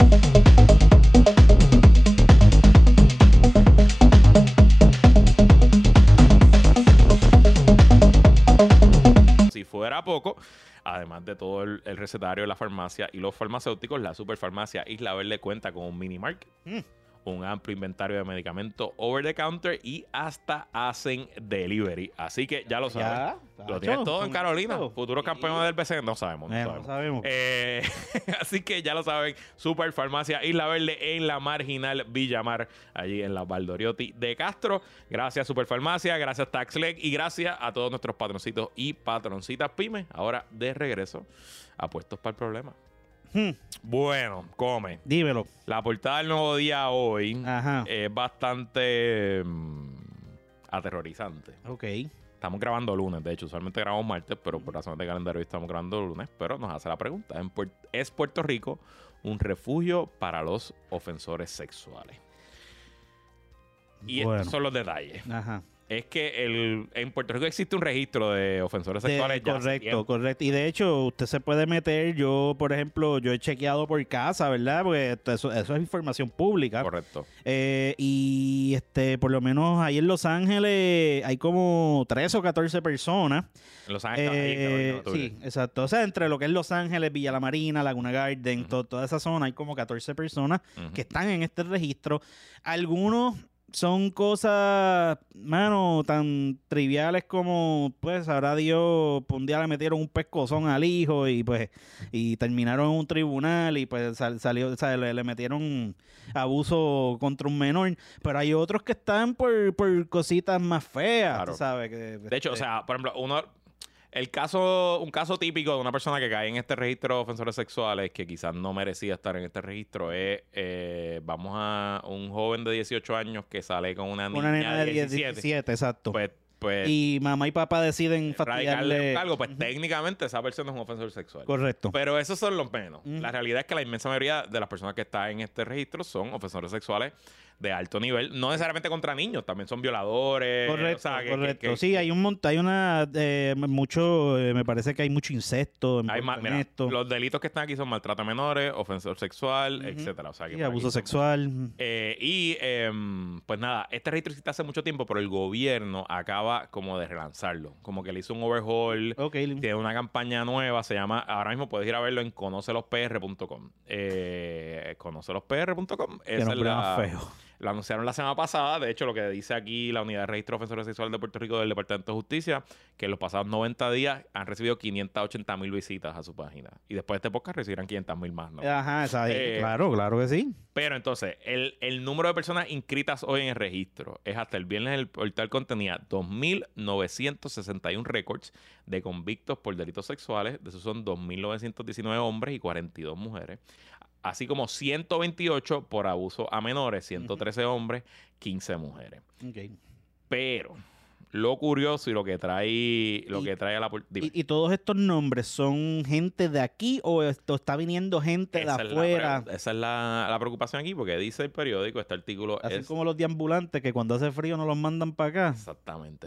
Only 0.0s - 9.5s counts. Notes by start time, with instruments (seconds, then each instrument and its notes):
0.00 synth arpeggio sound B3, kick, closed hi-hat, ride
0.12 synth arpeggio sound G#3, snare, closed hi-hat
0.23 open hi-hat, mid tom, ride
0.35 analog synth bass D#1, synth arpeggio sound G#3, closed hi-hat, ride
0.46 kick, snare, closed hi-hat, ride
0.57 analog synth bass G#2, synth arpeggio sound B3, snare, closed hi-hat
0.69 analog synth bass G#1, synth arpeggio sound G#3, open hi-hat, ride
0.81 analog synth bass G#1, closed hi-hat
0.91 synth arpeggio sound G#3, kick, closed hi-hat, mid tom, ride
1.04 closed hi-hat
1.14 analog synth bass G#1, synth arpeggio sound B3, open hi-hat, ride
1.26 synth arpeggio sound G#3, snare, closed hi-hat
1.37 kick, snare, closed hi-hat, ride
1.49 analog synth bass D#1, synth arpeggio sound G#3, closed hi-hat
1.60 open hi-hat, mid tom, ride
1.72 analog synth bass D#1, synth arpeggio sound B3, closed hi-hat
1.83 synth arpeggio sound G#3, kick, closed hi-hat, ride
1.95 closed hi-hat
2.06 synth arpeggio sound G#3, open hi-hat, ride
2.18 analog synth bass D#1, closed hi-hat
2.29 synth arpeggio sound B3, kick, snare, closed hi-hat, mid tom, ride
2.41 analog synth bass G#2, synth arpeggio sound G#3, snare, closed hi-hat
2.52 analog synth bass G#1, open hi-hat, ride
2.63 analog synth bass G#1, synth arpeggio sound G#3, snare, closed hi-hat
2.75 kick, closed hi-hat, ride
2.87 synth arpeggio sound B3, closed hi-hat, ride
2.97 analog synth bass G#1, synth arpeggio sound G#3, open hi-hat, mid tom, ride
3.10 closed hi-hat
3.20 synth arpeggio sound G#3, kick, snare, closed hi-hat, ride
3.33 analog synth bass D#1, closed hi-hat
3.43 synth arpeggio sound B3, open hi-hat
3.55 analog synth bass D#1, synth arpeggio sound G#3, snare, open hi-hat
3.66 kick, closed hi-hat, mid tom, ride
3.78 synth arpeggio sound G#3, snare, closed hi-hat
3.89 open hi-hat, ride
4.01 analog synth bass G#1, synth arpeggio sound B3, closed hi-hat, ride
4.12 synth arpeggio sound G#3, kick, snare, closed hi-hat, ride
4.24 analog synth bass G#2, closed hi-hat
4.35 synth arpeggio sound G#3, open hi-hat, mid tom, ride
4.47 closed hi-hat
4.58 synth arpeggio sound G#3, kick, closed hi-hat, ride
4.70 closed hi-hat
4.81 analog synth bass G#1, synth arpeggio sound G#3, open hi-hat, mid tom, ride
4.93 snare, closed hi-hat
5.04 synth arpeggio sound B3, kick, snare, closed hi-hat, ride
5.16 analog synth bass D#1, synth arpeggio sound G#3, closed hi-hat
5.27 open hi-hat, ride
5.39 analog synth bass D#1, synth arpeggio sound G#3, closed hi-hat
5.50 kick, closed hi-hat, mid tom, ride
5.62 synth arpeggio sound B3, closed hi-hat
5.73 synth arpeggio sound G#3, open hi-hat, ride
5.84 analog synth bass D#1, closed hi-hat
5.95 synth arpeggio sound G#3, kick, snare, closed hi-hat, ride
6.07 analog synth bass G#2, snare, closed hi-hat
6.18 analog synth bass G#1, synth arpeggio sound B3, snare, open hi-hat, mid tom, ride
6.30 analog synth bass G#1, synth arpeggio sound G#3, closed hi-hat
6.41 kick, closed hi-hat, open hi-hat
6.53 synth arpeggio sound G#3, snare, closed hi-hat, ride
6.64 analog synth bass G#1, open hi-hat
6.76 synth arpeggio sound B3, closed hi-hat, open hi-hat
6.87 synth arpeggio sound G#3, kick, snare, closed hi-hat, mid tom, ride
6.99 analog synth bass D#1, closed hi-hat
7.10 synth arpeggio sound G#3, open hi-hat
7.22 analog synth bass D#1, snare, open hi-hat
7.33 synth arpeggio sound B3, kick, closed hi-hat, ride
7.45 synth arpeggio sound G#3, snare, closed hi-hat
7.55 open hi-hat, mid tom, ride
7.67 analog synth bass D#1, synth arpeggio sound G#3, closed hi-hat, ride
7.79 kick, snare, closed hi-hat, ride
7.90 analog synth bass G#2, synth arpeggio sound B3, snare, closed hi-hat
8.02 analog synth bass G#1, synth arpeggio sound G#3, open hi-hat, ride
8.13 analog synth bass G#1, closed hi-hat
8.24 synth arpeggio sound G#3, kick, closed hi-hat, mid tom, ride
8.36 closed hi-hat
8.47 analog synth bass G#1, synth arpeggio sound B3, open hi-hat, ride
8.59 synth arpeggio sound G#3, snare, closed hi-hat
8.70 kick, snare, closed hi-hat, ride
8.82 analog synth bass D#1, synth arpeggio sound G#3, closed hi-hat
8.93 open hi-hat, mid tom, ride
9.05 analog synth bass D#1, synth arpeggio sound B3, closed hi-hat
9.16 synth arpeggio sound G#3, kick, closed hi-hat, ride
9.28 closed hi-hat
9.39 synth arpeggio sound G#3, open hi-hat, ride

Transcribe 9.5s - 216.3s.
si fuera poco, además de todo el, el recetario de la farmacia y los farmacéuticos, la Superfarmacia Isla Verde cuenta con un mini mark. Mm. Un amplio inventario de medicamentos over the counter y hasta hacen delivery. Así que ya lo saben. Ya, Lo tienes todo en Carolina. Futuros campeones del BCN. No sabemos. no Eh, no sabemos. sabemos. Eh, así que ya lo saben. Super Farmacia Isla Verde en la marginal Villamar. Allí en la Valdoriotti de Castro. Gracias Super Farmacia. Gracias TaxLeg. Y gracias a todos nuestros patroncitos y patroncitas pymes. Ahora de regreso a Puestos para el Problema. Hmm, Bueno, come. dímelo. La portada del nuevo día hoy Ajá. es bastante mm, aterrorizante. Ok. Estamos grabando lunes, de hecho, usualmente grabamos martes, pero por razones de calendario hoy estamos grabando lunes. Pero nos hace la pregunta: ¿en Puer- ¿es Puerto Rico un refugio para los ofensores sexuales? Y Bueno. estos son los detalles. Ajá. Es que el, en Puerto Rico existe un registro de ofensores De- sexuales. ya correcto, correcto. Y de hecho, usted se puede meter, yo, por ejemplo, yo he chequeado por casa, ¿verdad? Porque eso, eso es información pública. Correcto. Eh, y este, por lo menos ahí en Los Ángeles hay como 13 o 14 personas. En Los Ángeles. ahí, Eh, tú sí, exacto. O sea, entre lo que es Los Ángeles, Villa La Marina, Laguna Garden, to- toda esa zona, hay como 14 personas que están en este registro. Algunos son cosas, mano, tan triviales como, pues, ahora Dios, un día le metieron un pescozón al hijo y pues, y terminaron en un tribunal y pues sal- salió, o sea, le, le metieron abuso contra un menor. Pero hay otros que están por, por cositas más feas, Claro. sabes. Que, De hecho, o este, sea, por ejemplo, uno. El caso, un caso típico de una persona que cae en este registro de ofensores sexuales que quizás no merecía estar en este registro es, eh, vamos a un joven de 18 años que sale con una niña, Una nena de 17. 17, exacto. Pues pues y mamá y papá deciden radicarle fastidiarle. un cargo, pues técnicamente esa persona es un ofensor sexual. Correcto. Pero esos son los menos. La realidad es que la inmensa mayoría de las personas que están en este registro son ofensores sexuales de alto nivel. No necesariamente contra niños, también son violadores. Correcto, o sea, que- correcto. que- que- sí, hay un montón, hay una, eh, mucho, eh, me parece que hay mucho incesto en, hay más, en mira, esto. los delitos que están aquí son maltrato a menores, ofensor sexual, Ujú. etcétera. O sea, que Sí, por abuso son- sexual. Eh, y pues nada, este registro existe hace mucho tiempo, pero el gobierno acaba como de relanzarlo. Como que le hizo un overhaul. Ok. Tiene una campaña nueva, se llama, ahora mismo puedes ir a verlo en conocelospr.com. Eh, conocelospr.com. Esa es la- feo. Lo anunciaron la semana pasada. De hecho, lo que dice aquí la Unidad de Registro de Ofensores Sexuales de Puerto Rico del Departamento de Justicia, que en los pasados 90 días han recibido 580 mil visitas a su página. Y después de este podcast recibirán 500 mil más, ¿no? Ajá, esa- Eh, claro, claro que sí. Pero entonces, el, el número de personas inscritas hoy en el registro es hasta el viernes el portal contenía 2.961 récords de convictos por delitos sexuales. De esos son 2.919 hombres y 42 mujeres. Así como 128 por abuso a menores, 113 hombres, 15 mujeres. Pero lo curioso y lo que trae, lo Y- que trae a la... ¿Y, y todos estos nombres son gente de aquí o esto está viniendo gente de Esa afuera? esa es la, la preocupación aquí, porque dice el periódico, este artículo Así es... como los deambulantes que cuando hace frío no los mandan para acá. Exactamente.